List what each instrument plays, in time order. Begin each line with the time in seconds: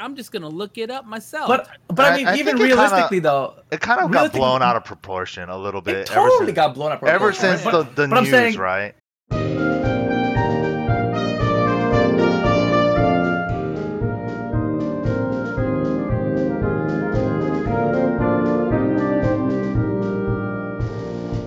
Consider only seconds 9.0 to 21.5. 9.31 tuba D#2, trombone section G3 A#3, euphonium C4, trumpet section D#5, woodwind section D#5, concert bass drum, snare, crash
9.57 french horn section A#3 D#4 G4, woodwind section F5, trumpet section F5, snare
9.70 snare
9.83 tuba A#1, trumpet section G5, woodwind section G5, concert bass drum, snare
10.09 french horn section A#3 D#4 G4, trumpet section G5, woodwind section G5
10.23 snare
10.35 tuba D#2, euphonium A#3, woodwind section A#5, trumpet section A#5, concert bass drum, snare
10.49 snare
10.62 french horn section A#3 D#4 G4, woodwind section G5, trumpet section G5, snare
10.87 tuba A#1, woodwind section F5, trumpet section F5, concert bass drum
11.13 french horn section A#3 D#4 G4, woodwind section D#5, trumpet section D#5, snare
11.39 tuba A#1, trombone section G#3 A#3, woodwind section D5, trumpet section D5, concert bass drum, snare, crash
11.66 french horn section A#3 F4 G#4, woodwind section C5, trumpet section C5, snare
11.79 snare
11.92 tuba F2, euphonium G4, trumpet section D5, woodwind section D5, concert bass drum, snare
12.18 french horn section A#3 F4 G#4, trumpet section A#4, woodwind section A#4
12.32 snare
12.44 tuba A#1, euphonium F4, woodwind section D5, trumpet section D5, concert bass drum, snare
12.58 snare
12.71 french horn section A#3 F4 G#4, woodwind section D5, trumpet section D5, snare
12.96 tuba F2, euphonium D4, woodwind section F5, trumpet section F5, concert bass drum
13.23 french horn section A#3 F4 G#4, snare
13.47 tuba D#2, trombone section G3 A#3, euphonium G3, trumpet section G4, concert bass drum, crash
13.74 euphonium G#3, french horn section A#3 D#4 G4, trumpet section G#4, snare
14.00 tuba A#1, euphonium A#3, trumpet section A#4, woodwind section A#4, concert bass drum
14.27 french horn section A#3 D#4 G4, snare
14.52 tuba D#2, euphonium D#4, woodwind section C5, trumpet section D#5, concert bass drum
14.79 french horn section A#3 D#4 G4, euphonium D4, trumpet section D5, snare
15.05 tuba A#1, euphonium C4, woodwind section A#4, trumpet section C5, concert bass drum, snare
15.31 french horn section A#3 D#4 G4, snare
15.44 euphonium A#3, trumpet section A#4, snare
15.57 tuba D#2, trombone section F3 G#3, euphonium C4, woodwind section G#4, trumpet section C5, concert bass drum
15.83 french horn section G#3 C4 F4, snare
15.96 euphonium D4, trumpet section D5
16.09 tuba D#2, euphonium C4, woodwind section G4, trumpet section C5, concert bass drum
16.35 french horn section G#3 C4 F4, snare
16.49 euphonium A#3, trumpet section A#4
16.61 tuba D#2, euphonium G#3, woodwind section F4, trumpet section G#4, concert bass drum
16.88 french horn section G#3 C4 F4, snare
17.01 euphonium A#3, trumpet section A#4
17.14 tuba D#2, euphonium C4, woodwind section G#4, trumpet section C5, concert bass drum, snare
17.39 euphonium G#3, french horn section G#3 C4 F4, trumpet section G#4, snare
17.53 snare
17.66 tuba D2, french horn section F3 A#3 F4, trombone section F3 A#3, euphonium A#3, woodwind section A#4, trumpet section A#4, concert bass drum, crash
17.92 euphonium C4, trumpet section C5, snare
18.18 tuba D2, french horn section F3 A#3 F4, trombone section F3 A#3, euphonium D4, woodwind section F4, trumpet section D5, concert bass drum
18.45 snare
18.58 euphonium F4, trumpet section F5
18.70 tuba C2, trombone section G3 C4, french horn section G3 C4 D#4, euphonium D#4, woodwind section G4, trumpet section D#5, concert bass drum
18.97 euphonium D4, trumpet section D5, snare
19.22 tuba C2, trombone section G3 C4, french horn section G3 C4 D#4, euphonium C4, trumpet section C5, concert bass drum, snare
19.49 euphonium G3, french horn section D4, trumpet section G4, snare
19.62 snare
19.75 tuba A#1, trombone section G3 D#4, euphonium G3, french horn section G3 D#4, trumpet section G4, woodwind section A#4, concert bass drum
20.01 snare
20.27 tuba A#1, concert bass drum
20.79 tuba A#1, trombone section F3 D4, french horn section F3 A#3 D4, concert bass drum, snare
21.31 tuba A#1, concert bass drum, snare